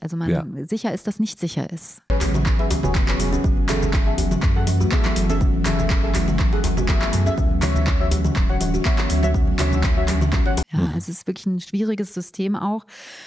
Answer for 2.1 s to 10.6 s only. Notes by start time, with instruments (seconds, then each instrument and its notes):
Already playing: sub bass A1, ambient pad C#3 B3 G#4
2.21 kalimba F#3, clap, open hi-hat, muted conga, high conga, djembe bass, shaker
2.34 kalimba E3, mid tom, djembe slap, shaker
2.46 kick, clap, high conga, shaker
2.59 synth stab G#4 B4 E5, djembe slap, muted conga
2.70 kalimba E3, open hi-hat, djembe slap, djembe tone, djembe bass, shaker
2.83 sub bass E1, kalimba F#4, synth stab G#4 B4 C#5, djembe tone, low conga, shaker
2.95 kalimba B3, kick, clap, high conga, shaker
3.08 synth stab G#4 B4 C#5, clap, muted conga
3.19 kalimba F#3, open hi-hat, low conga, shaker
3.32 kalimba C#4, djembe tone, shaker
3.44 sub bass F#1, ambient pad E3 A3 F#4, kalimba F#3, kick, mid tom, muted conga, shaker
3.57 high conga
3.69 kalimba E3, synth stab G#4 A4 E5, clap, open hi-hat, mid tom, low conga, shaker
3.82 muted conga, djembe tone, low conga, shaker
3.93 kick, clap, shaker
4.07 synth stab G#4 A4 E5
4.18 kalimba F#3, open hi-hat, muted conga, high conga, djembe bass, shaker
4.31 kalimba E3, mid tom, djembe slap, shaker
4.42 sub bass F#2, kick, clap, shaker
4.56 synth stab G#4 A4 F#5, muted conga
4.67 kalimba E3, open hi-hat, high conga, shaker
4.80 kalimba F#4, djembe tone, shaker
4.92 kalimba B3, synth stab G#4 A4 E5, kick, clap, shaker
5.05 clap, muted conga, djembe tone, high conga
5.16 sub bass F#1, kalimba F#3, open hi-hat, shaker
5.29 kalimba C#4, synth stab G#4 A4 E5, djembe slap, high conga, shaker
5.40 kalimba F#3, ambient pad G#5, kick, mid tom, muted conga, shaker
5.54 high conga
5.65 sub bass F#1, kalimba E3, synth stab G#4 A4 E5, clap, open hi-hat, mid tom, low conga, shaker
5.78 muted conga, djembe tone, low conga, shaker
5.90 kick, clap, shaker
6.03 synth stab G#4 A4 E5
6.15 kalimba F#3, clap, open hi-hat, muted conga, high conga, djembe bass, shaker
6.28 kalimba E3, mid tom, djembe slap, shaker
6.39 kick, clap, high conga, shaker
6.52 synth stab G#4 A4 F#5, djembe slap, muted conga
6.64 sub bass F#1, kalimba E3, open hi-hat, djembe slap, djembe tone, djembe bass, shaker
6.77 kalimba F#4, djembe tone, low conga, shaker
6.88 kalimba B3, synth stab G#4 A4 E5, kick, clap, high conga, djembe tone, shaker
7.01 clap, muted conga
7.13 sub bass F#2, kalimba F#3, open hi-hat, low conga, shaker
7.26 kalimba C#4, synth stab G#4 A4 E5, djembe tone, shaker
7.38 sub bass D2, ambient pad D3 C#4 F#4, kalimba F#3, kick, mid tom, muted conga, shaker
7.51 high conga
7.62 kalimba E3, synth stab F#4 C#5 E5, clap, open hi-hat, mid tom, low conga, shaker
7.76 muted conga, djembe tone, low conga, shaker
7.87 kick, clap, shaker
8.00 synth stab F#4 C#5 E5
8.11 kalimba F#3, open hi-hat, muted conga, high conga, djembe bass, shaker
8.24 kalimba E3, mid tom, djembe slap, shaker
8.36 sub bass D1, kick, clap, shaker
8.49 synth stab F#4 C#5 F#5, muted conga
8.60 kalimba E3, open hi-hat, high conga, shaker
8.74 kalimba F#4, djembe tone, shaker
8.85 kalimba B3, synth stab F#4 C#5 E5, kick, clap, shaker
8.98 clap, muted conga, high conga, djembe tone
9.10 sub bass D2, kalimba F#3, open hi-hat, shaker
9.23 kalimba C#4, synth stab F#4 C#5 E5, djembe slap, high conga, shaker
9.34 kalimba F#3, kick, mid tom, muted conga, shaker
9.47 high conga
9.59 sub bass D2, kalimba E3, synth stab F#4 C#5 E5, clap, open hi-hat, mid tom, high conga, low conga, shaker
9.72 muted conga, djembe tone, low conga, shaker
9.84 kick, clap, shaker
9.97 synth stab F#4 C#5 E5
10.08 kalimba F#3, clap, open hi-hat, muted conga, high conga, djembe bass, shaker
10.21 kalimba E3, mid tom, djembe slap, shaker
10.33 kick, clap, high conga, shaker
10.46 synth stab F#4 C#5 F#5, djembe slap, muted conga
10.57 kalimba E3, open hi-hat, djembe slap, djembe tone, djembe bass, shaker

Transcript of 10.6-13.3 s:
Ja, mhm. es ist wirklich ein schwieriges System auch.